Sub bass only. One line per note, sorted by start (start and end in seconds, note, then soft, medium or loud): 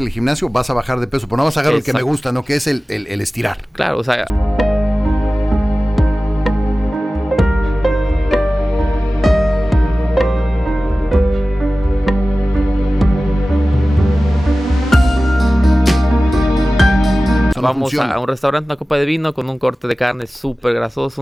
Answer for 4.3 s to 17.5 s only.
4.30 4.55 G#1 medium
4.59 5.95 G#1 medium
5.98 6.88 G#1 medium
7.39 8.28 G1 loud
8.32 9.68 G1 medium
9.72 10.16 A#1 medium
10.19 10.63 A#1 medium
10.66 11.10 F1 medium
11.13 12.03 G1 medium
12.07 13.45 G1 loud
13.49 14.41 D2 medium
14.93 16.28 C2 loud
16.33 17.22 G1 medium
17.26 17.53 A#1 medium